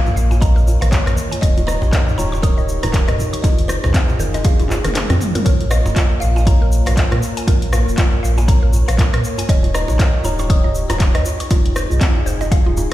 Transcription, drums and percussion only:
0.06 djembe tone, low conga, shaker
0.16 muted conga, high conga, shaker
0.31 djembe slap, djembe tone, shaker
0.42 kick, closed hi-hat, shaker
0.57 muted conga, shaker
0.67 djembe tone, shaker
0.82 cross-stick, closed hi-hat, high conga, shaker
0.92 kick, clap, closed hi-hat, djembe tone, shaker
1.06 cross-stick, closed hi-hat, low conga, shaker
1.16 high conga, shaker
1.32 closed hi-hat, muted conga, djembe tone, shaker
1.42 kick, closed hi-hat, shaker
1.57 closed hi-hat, high conga, djembe tone, shaker
1.67 cross-stick, muted conga, shaker
1.82 djembe slap, low conga, shaker
1.93 kick, clap, closed hi-hat, djembe tone, shaker
2.07 low conga, shaker
2.18 muted conga, djembe tone, high conga, shaker
2.33 djembe slap, shaker
2.43 kick, closed hi-hat, shaker
2.58 muted conga, djembe tone, shaker
2.69 shaker
2.83 cross-stick, closed hi-hat, djembe slap, djembe tone, high conga, shaker
2.94 kick, clap, closed hi-hat, shaker
3.08 cross-stick, closed hi-hat, low conga, shaker
3.18 high conga, djembe tone, low conga, shaker
3.33 closed hi-hat, muted conga, shaker
3.44 kick, closed hi-hat, djembe slap, djembe tone, shaker
3.58 closed hi-hat, high conga, shaker
3.69 cross-stick, muted conga, shaker
3.84 cross-stick, djembe slap, djembe tone, low conga, shaker
3.94 kick, clap, closed hi-hat, shaker
4.09 djembe tone, low conga, shaker
4.20 muted conga, high conga, shaker
4.34 closed hi-hat, djembe slap, shaker
4.44 kick, closed hi-hat, high tom, djembe tone, shaker
4.60 closed hi-hat, high tom, muted conga, shaker
4.70 clap, djembe tone, shaker
4.85 cross-stick, closed hi-hat, mid tom, high conga, shaker
4.95 clap, closed hi-hat, mid tom, muted conga, high conga, shaker
5.10 cross-stick, closed hi-hat, djembe tone, low conga, shaker
5.21 mid tom, high conga, shaker
5.35 closed hi-hat, mid tom, muted conga, djembe tone, shaker
5.46 kick, closed hi-hat, shaker
5.60 closed hi-hat, djembe tone
5.71 cross-stick, shaker
5.86 djembe slap, djembe tone, shaker
5.96 kick, clap, closed hi-hat, shaker
6.21 djembe tone, shaker
6.36 djembe slap, shaker
6.47 kick, closed hi-hat, djembe tone, shaker
6.72 shaker
6.86 cross-stick, closed hi-hat, djembe slap, djembe tone, shaker
6.97 kick, clap, closed hi-hat, shaker
7.11 cross-stick, closed hi-hat, djembe tone
7.23 shaker
7.37 closed hi-hat, shaker
7.47 kick, closed hi-hat, djembe slap, djembe tone, shaker
7.62 closed hi-hat
7.73 cross-stick, djembe tone, shaker
7.89 shaker
7.98 kick, clap, closed hi-hat, shaker
8.12 djembe tone
8.24 shaker
8.38 djembe slap, djembe tone, shaker
8.48 kick, closed hi-hat, shaker
8.73 djembe tone, shaker
8.88 cross-stick, closed hi-hat, shaker
8.98 kick, clap, closed hi-hat, djembe tone, shaker
9.14 cross-stick, closed hi-hat
9.24 shaker
9.38 closed hi-hat, djembe tone, shaker
9.49 kick, closed hi-hat, shaker
9.63 closed hi-hat, djembe tone
9.74 cross-stick, shaker
9.88 djembe slap, shaker
9.99 kick, clap, closed hi-hat, djembe tone, shaker
10.24 djembe tone, shaker
10.39 djembe slap, shaker
10.50 kick, closed hi-hat, shaker
10.64 djembe tone
10.75 shaker
10.90 cross-stick, closed hi-hat, djembe slap, djembe tone, shaker
11.00 kick, clap, closed hi-hat, shaker
11.15 cross-stick, closed hi-hat
11.25 djembe tone, shaker
11.40 closed hi-hat, shaker
11.50 kick, closed hi-hat, djembe slap, djembe tone, shaker
11.66 closed hi-hat
11.76 cross-stick, shaker
11.90 djembe tone, shaker
12.01 kick, clap, closed hi-hat, shaker
12.16 djembe tone
12.27 shaker
12.41 djembe slap, shaker
12.51 kick, closed hi-hat, djembe tone, shaker
12.77 djembe tone, shaker

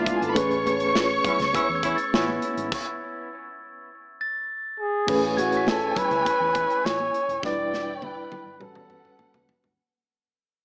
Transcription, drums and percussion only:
0.06 kick, closed hi-hat
0.22 closed hi-hat
0.36 kick, closed hi-hat
0.51 closed hi-hat
0.66 closed hi-hat, muted conga
0.80 closed hi-hat
0.95 snare, high conga
1.24 kick, closed hi-hat, muted conga, low conga
1.39 snare, closed hi-hat
1.53 kick, closed hi-hat, muted conga
1.83 kick, closed hi-hat
1.98 closed hi-hat
2.13 snare, high conga
2.29 high conga
2.42 closed hi-hat
2.58 closed hi-hat
2.72 kick, crash
5.08 kick, crash
5.38 closed hi-hat, muted conga
5.52 closed hi-hat
5.67 snare, high conga
5.81 closed hi-hat
5.96 kick, closed hi-hat, muted conga, low conga
6.11 closed hi-hat
6.25 kick, closed hi-hat, muted conga
6.55 kick, closed hi-hat, muted conga
6.70 closed hi-hat
6.85 snare, high conga
7.00 high conga
7.14 closed hi-hat
7.29 closed hi-hat
7.43 kick, snare
7.73 snare, muted conga
8.02 high tom, high conga
8.32 high tom, muted conga, low conga
8.61 mid tom, muted conga, low conga
8.75 mid tom
8.90 mid tom, muted conga
9.05 mid tom
9.19 mid tom, high conga
9.34 floor tom, high conga
9.49 floor tom
9.64 floor tom

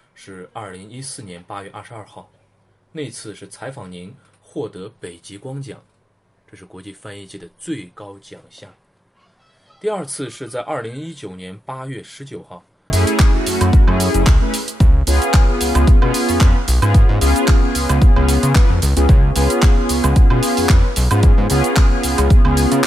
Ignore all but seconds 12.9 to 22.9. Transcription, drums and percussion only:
12.93 open hi-hat, cabasa
13.07 closed hi-hat, cabasa
13.19 kick, clap, closed hi-hat, cabasa
13.46 open hi-hat, cabasa
13.61 closed hi-hat, cabasa, high woodblock
13.73 kick, closed hi-hat, cabasa
13.88 high woodblock
14.00 open hi-hat, cabasa
14.14 closed hi-hat, cabasa
14.27 kick, clap, closed hi-hat, cabasa
14.54 open hi-hat, cabasa
14.68 closed hi-hat, cabasa
14.80 kick, closed hi-hat, cabasa
15.07 open hi-hat, cabasa
15.22 closed hi-hat, cabasa
15.34 kick, clap, closed hi-hat, cabasa
15.61 open hi-hat, cabasa
15.75 closed hi-hat, cabasa, high woodblock
15.87 kick, closed hi-hat, cabasa
16.02 high woodblock
16.14 open hi-hat, cabasa
16.29 open hi-hat, cabasa
16.41 kick, clap, closed hi-hat, cabasa
16.68 open hi-hat, cabasa
16.82 closed hi-hat, cabasa, high woodblock
16.94 kick, closed hi-hat, cabasa
17.21 open hi-hat, cabasa
17.36 closed hi-hat, cabasa
17.48 kick, clap, closed hi-hat, cabasa
17.75 open hi-hat, cabasa
17.89 closed hi-hat, cabasa, high woodblock
18.02 kick, closed hi-hat, cabasa
18.16 high woodblock
18.28 open hi-hat, cabasa
18.43 closed hi-hat, cabasa
18.55 kick, clap, closed hi-hat, cabasa
18.82 open hi-hat, cabasa
18.97 closed hi-hat, cabasa
19.09 kick, closed hi-hat, cabasa
19.36 open hi-hat, cabasa
19.50 closed hi-hat, cabasa
19.62 kick, clap, closed hi-hat, cabasa
19.89 open hi-hat, cabasa
20.04 closed hi-hat, cabasa, high woodblock
20.16 kick, closed hi-hat, cabasa
20.30 high woodblock
20.43 open hi-hat, cabasa
20.57 open hi-hat, cabasa
20.69 kick, clap, closed hi-hat, cabasa
20.96 open hi-hat, cabasa
21.11 closed hi-hat, cabasa, high woodblock
21.23 kick, closed hi-hat, cabasa
21.50 open hi-hat, cabasa
21.64 closed hi-hat, cabasa
21.76 kick, clap, closed hi-hat, cabasa
22.03 open hi-hat, cabasa
22.18 closed hi-hat, cabasa, high woodblock
22.30 kick, closed hi-hat, cabasa
22.45 high woodblock
22.57 open hi-hat, cabasa
22.72 closed hi-hat, cabasa

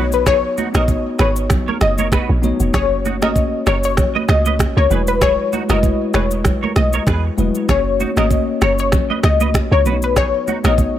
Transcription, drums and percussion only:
0.12 shaker
0.26 finger snap, kick, cross-stick, low conga, shaker
0.58 high conga, shaker
0.74 finger snap, cross-stick, high conga, shaker
0.88 kick, shaker
1.19 finger snap, cross-stick, shaker
1.36 shaker
1.50 finger snap, kick, cross-stick, low conga, shaker
1.68 high conga
1.81 finger snap, cross-stick, shaker
1.98 high conga, shaker
2.12 finger snap, kick, cross-stick, shaker
2.43 high conga, low conga, shaker
2.60 shaker
2.74 finger snap, kick, cross-stick, low conga, shaker
3.05 high conga, shaker
3.22 finger snap, cross-stick, high conga, shaker
3.36 kick, shaker
3.66 finger snap, cross-stick, shaker
3.84 shaker
3.97 finger snap, kick, cross-stick, low conga, shaker
4.16 high conga
4.29 finger snap, cross-stick, shaker
4.46 high conga, shaker
4.59 finger snap, kick, cross-stick, shaker
4.91 high conga, low conga, shaker
5.07 shaker
5.21 finger snap, kick, cross-stick, low conga, shaker
5.53 high conga, shaker
5.69 finger snap, cross-stick, high conga, shaker
5.83 kick, shaker
6.14 finger snap, cross-stick, high conga, shaker
6.31 shaker
6.44 finger snap, kick, cross-stick, low conga, shaker
6.63 high conga
6.76 finger snap, cross-stick, high conga, shaker
6.93 high conga, shaker
7.07 finger snap, kick, cross-stick, shaker
7.38 high conga, low conga, shaker
7.55 shaker
7.69 finger snap, kick, cross-stick, low conga, shaker
8.00 high conga, shaker
8.17 finger snap, cross-stick, high conga, shaker
8.31 kick, shaker
8.61 finger snap, cross-stick, shaker
8.78 shaker
8.92 finger snap, kick, cross-stick, low conga, shaker
9.10 high conga
9.23 finger snap, cross-stick, shaker
9.40 high conga, shaker
9.54 finger snap, kick, cross-stick, shaker
9.86 high conga, low conga, shaker
10.02 shaker
10.16 finger snap, kick, cross-stick, low conga, shaker
10.48 high conga, shaker
10.64 finger snap, cross-stick, high conga, shaker
10.78 kick, shaker

